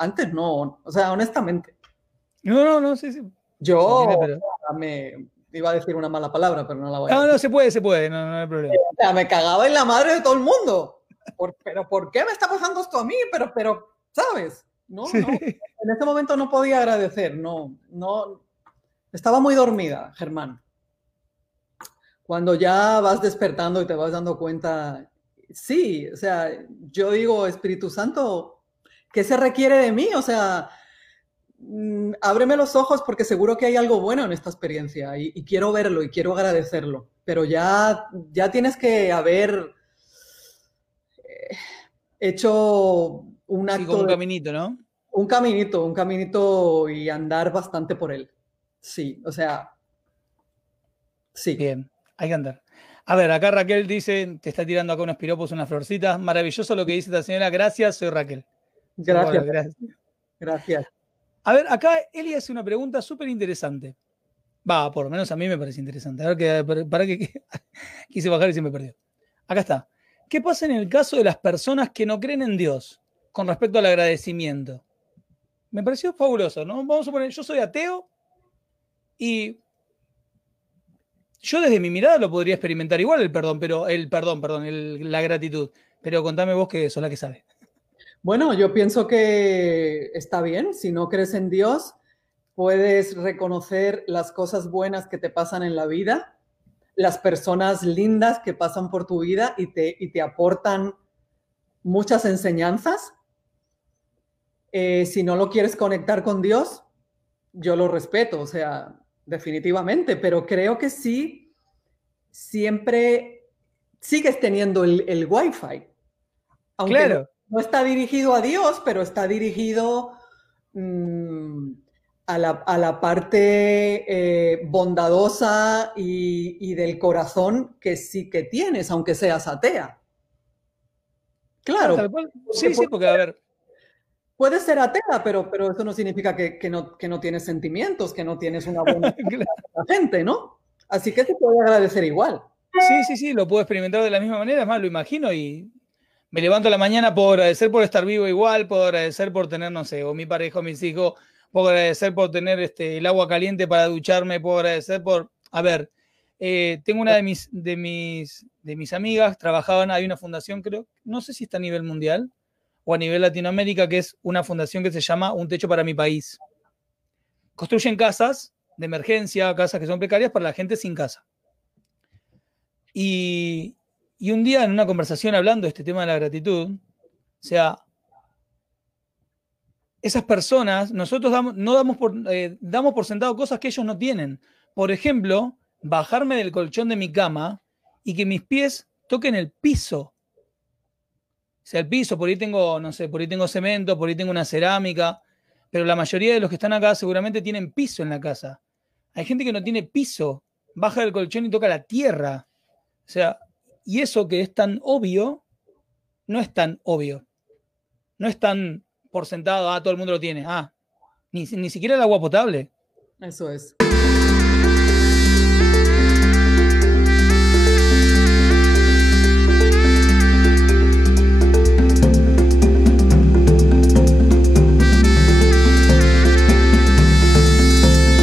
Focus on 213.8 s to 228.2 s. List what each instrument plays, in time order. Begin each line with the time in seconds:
Already playing: muted trumpet A4
213.80 kalimba A4, muted conga, shekere
213.91 analog synth bass C2, muted trumpet G4, closed hi-hat
214.04 kalimba C4
214.15 kalimba C4, closed hi-hat
214.22 closed hi-hat
214.28 kalimba G3, closed hi-hat
214.40 muted trumpet F4, closed hi-hat
214.52 kalimba C4
214.64 kalimba F4, muted trumpet G4, closed hi-hat
214.77 closed hi-hat
214.88 kalimba G4, closed hi-hat
215.01 kalimba C4
215.12 closed hi-hat
215.25 kalimba G3, closed hi-hat
215.36 kalimba G4, closed hi-hat
215.60 kalimba F4, muted trumpet A4
215.74 kalimba A4, closed hi-hat
215.85 muted trumpet F4, closed hi-hat
215.98 kalimba C4
216.09 kalimba C4, closed hi-hat
216.16 closed hi-hat
216.22 kalimba G3, closed hi-hat
216.33 muted trumpet G4, closed hi-hat
216.46 kalimba C4
216.57 kalimba F4, closed hi-hat
216.70 closed hi-hat
216.82 kalimba G4, closed hi-hat
216.95 kalimba C4
217.06 muted trumpet G4, closed hi-hat
217.19 kalimba G3, closed hi-hat
217.30 kalimba G4, muted trumpet A4, closed hi-hat
217.54 kalimba F4, closed hi-hat
217.67 kalimba A4, closed hi-hat
217.78 muted trumpet G4, closed hi-hat
217.91 kalimba C4
218.02 kalimba C4, closed hi-hat
218.09 closed hi-hat
218.15 kalimba G3, closed hi-hat
218.26 muted trumpet F4, closed hi-hat
218.39 kalimba C4
218.50 kalimba F4, muted trumpet G4, closed hi-hat
218.64 closed hi-hat
218.75 kalimba G4, closed hi-hat
218.88 kalimba C4
218.99 closed hi-hat
219.12 kalimba G3, closed hi-hat
219.24 kalimba G4, closed hi-hat
219.48 kalimba F4, muted trumpet G4
219.61 kalimba A4, closed hi-hat
219.72 muted trumpet A4, closed hi-hat
219.85 kalimba C4
219.96 kalimba C4, closed hi-hat
220.02 closed hi-hat
220.09 kalimba G3, closed hi-hat
220.20 muted trumpet G4, closed hi-hat
220.33 kalimba C4
220.44 kalimba F4, closed hi-hat
220.57 closed hi-hat
220.69 kalimba G4, closed hi-hat
220.82 kalimba C4
220.93 closed hi-hat
221.05 kalimba G3, closed hi-hat
221.17 kalimba G4, closed hi-hat
221.41 kalimba F4, closed hi-hat
221.54 kalimba A4, closed hi-hat
221.65 analog synth bass C2, closed hi-hat
221.78 kalimba C4, muted conga
221.89 kalimba C4, closed hi-hat
221.96 closed hi-hat
222.02 kalimba C5, closed hi-hat, muted conga, high conga, low conga
222.14 closed hi-hat
222.26 kalimba C4
222.38 kalimba F4, closed hi-hat, muted conga
222.51 closed hi-hat
222.62 kalimba G4, closed hi-hat, muted conga, high conga
222.75 kalimba C4
222.86 closed hi-hat, muted conga, high conga
222.99 kalimba G3, closed hi-hat
223.10 kalimba G4, closed hi-hat, high conga, low conga
223.23 muted conga
223.35 kalimba F4
223.47 kalimba A4, closed hi-hat, muted conga, low conga
223.59 closed hi-hat, high conga
223.71 kalimba C4, muted conga
223.83 kalimba C4, closed hi-hat
223.89 closed hi-hat
223.95 kalimba C5, closed hi-hat, muted conga, high conga, low conga
224.07 closed hi-hat
224.20 kalimba C4, high conga
224.31 kalimba F4, closed hi-hat, muted conga
224.44 closed hi-hat
224.55 kalimba G4, closed hi-hat, muted conga, high conga, low conga
224.68 kalimba C4
224.80 muted trumpet G4, closed hi-hat, muted conga, high conga
224.92 kalimba G3, closed hi-hat, high conga
225.04 kalimba G4, muted trumpet A4, closed hi-hat
225.16 muted conga, low conga
225.28 kalimba F4, closed hi-hat
225.41 kalimba A4, closed hi-hat, muted conga
225.52 muted trumpet G4, closed hi-hat
225.65 kalimba C4, muted conga
225.76 kalimba C4, closed hi-hat
225.83 closed hi-hat
225.89 kalimba C5, closed hi-hat, muted conga, high conga, low conga
226.00 muted trumpet F4, closed hi-hat
226.14 kalimba C4
226.24 kalimba F4, muted trumpet G4, closed hi-hat, muted conga
226.37 muted trumpet A4, closed hi-hat
226.48 kalimba G4, closed hi-hat, muted conga, high conga
226.62 kalimba C4
226.73 closed hi-hat, muted conga, high conga
226.86 kalimba G3, closed hi-hat
226.97 kalimba G4, closed hi-hat, high conga, low conga
227.10 muted conga
227.22 kalimba F4
227.35 kalimba A4, closed hi-hat, muted conga, low conga
227.45 closed hi-hat, high conga
227.59 kalimba C4, muted conga
227.70 kalimba C4, closed hi-hat
227.77 closed hi-hat
227.83 kalimba C5, closed hi-hat, muted conga, high conga, low conga
227.94 closed hi-hat
228.07 kalimba C4, high conga
228.18 kalimba F4, closed hi-hat, muted conga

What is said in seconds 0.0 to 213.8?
Antes no, o sea, honestamente. No, no, no, sí, sí. Yo me iba a decir una mala palabra, pero no la voy a decir. No, no, se puede, se puede, no, no hay problema. O sea, me cagaba en la madre de todo el mundo. pero ¿por qué me está pasando esto a mí? Pero, pero, ¿sabes? No, no. En ese momento no podía agradecer, no, no. Estaba muy dormida, Germán. Cuando ya vas despertando y te vas dando cuenta, sí, o sea, yo digo, Espíritu Santo, ¿qué se requiere de mí? O sea, mm, ábreme los ojos porque seguro que hay algo bueno en esta experiencia y, quiero verlo y quiero agradecerlo, pero ya, ya tienes que haber eh, hecho un acto. un caminito, ¿no? Un caminito, un caminito y andar bastante por él. Sí, o sea, sí. Bien, hay que andar. A ver, acá Raquel dice, te está tirando acá unos piropos, unas florcitas. Maravilloso lo que dice esta señora. Gracias, soy Raquel. Gracias. gracias. A ver, acá Eli hace una pregunta súper interesante. Va, por lo menos a mí me parece interesante. A ver, que, para que quise bajar y se me perdió. Acá está. ¿Qué pasa en el caso de las personas que no creen en Dios con respecto al agradecimiento? Me pareció fabuloso, ¿no? Vamos a poner, yo soy ateo y yo desde mi mirada lo podría experimentar igual el perdón, pero el perdón, perdón, la gratitud. Pero contame vos que sos la que sabe. Bueno, yo pienso que está bien. Si no crees en Dios, puedes reconocer las cosas buenas que te pasan en la vida, las personas lindas que pasan por tu vida y te, y te aportan muchas enseñanzas. Eh, si no lo quieres conectar con Dios, yo lo respeto, o sea, definitivamente, pero creo que sí, siempre sigues teniendo el, el Wi-Fi. Aunque Claro. no está dirigido a Dios, pero está dirigido mm, a, la, a la parte eh, bondadosa y, y del corazón que sí que tienes, aunque seas atea. Claro. Sí, sí, porque a ver, puedes ser atea, pero, pero eso no significa que, que no, que no tienes sentimientos, que no tienes una buena gente, ¿no? Así que se puede agradecer igual. Sí, sí, sí, lo puedo experimentar de la misma manera, es más, lo imagino y me levanto a la mañana, puedo agradecer por estar vivo igual, puedo agradecer por tener, no sé, o mi pareja o mis hijos, puedo agradecer por tener este, el agua caliente para ducharme, puedo agradecer por, a ver, eh, tengo una de mis, de, mis, de mis amigas, trabajaban, hay una fundación, creo, no sé si está a nivel mundial o a nivel Latinoamérica, que es una fundación que se llama Un Techo para mi País. Construyen casas de emergencia, casas que son precarias para la gente sin casa. Y, y un día en una conversación hablando de este tema de la gratitud, o sea, esas personas, nosotros no damos por, eh, damos por sentado cosas que ellos no tienen. Por ejemplo, bajarme del colchón de mi cama y que mis pies toquen el piso. O sea, el piso, por ahí tengo, no sé, por ahí tengo cemento, por ahí tengo una cerámica, pero la mayoría de los que están acá seguramente tienen piso en la casa. Hay gente que no tiene piso, baja del colchón y toca la tierra. O sea, y eso que es tan obvio, no es tan obvio. No es tan por sentado, ah, todo el mundo lo tiene. Ah, ni, ni siquiera el agua potable. Eso es.